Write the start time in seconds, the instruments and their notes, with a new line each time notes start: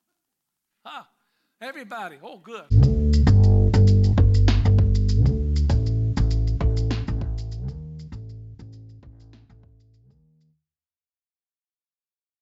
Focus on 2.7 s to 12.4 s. Already playing: upright bass G1
2.83 upright bass D2, kick, shaker
3.13 shaker
3.27 upright bass G1, shaker
3.43 shaker
3.74 upright bass G1, shaker
3.87 shaker
4.04 shaker
4.18 upright bass G1, kick
4.34 shaker
4.48 snare, shaker
4.65 upright bass G1, shaker
4.78 kick
4.95 shaker
5.09 shaker
5.25 upright bass D2, kick, shaker
5.56 shaker
5.70 upright bass A1, kick, shaker
5.86 shaker
6.17 upright bass A1, shaker
6.31 shaker
6.47 shaker
6.61 upright bass A1, kick
6.77 shaker
6.91 snare, shaker
7.07 upright bass A1, shaker
7.21 kick
7.38 shaker
7.52 shaker
7.68 upright bass D#2, kick, shaker
7.99 shaker
8.12 upright bass A1, shaker
8.29 shaker
8.59 upright bass A1, shaker
8.73 shaker
8.89 shaker
9.03 upright bass A1, kick
9.20 shaker
9.33 snare, shaker
9.50 upright bass A1, shaker
9.63 kick
9.80 shaker
9.94 shaker
10.10 upright bass D#2, kick, shaker
10.41 shaker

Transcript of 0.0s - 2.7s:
Huh? Everybody. Oh, good.